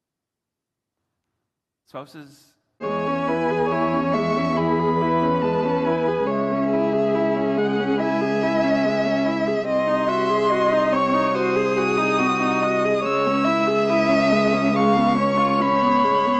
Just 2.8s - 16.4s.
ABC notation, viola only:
X:1
M:4/4
L:1/16
Q:1/4=71
K:C#m
V:1 name="Viola"
G, C E G E C G, C E G E C G, C E G | G, C E G E C G, C E G E C G, C E G | ^B, D F G F D B, D F G F D B, D F G | G, C E G E C G, C G, B, C ^E C B, G, B, |]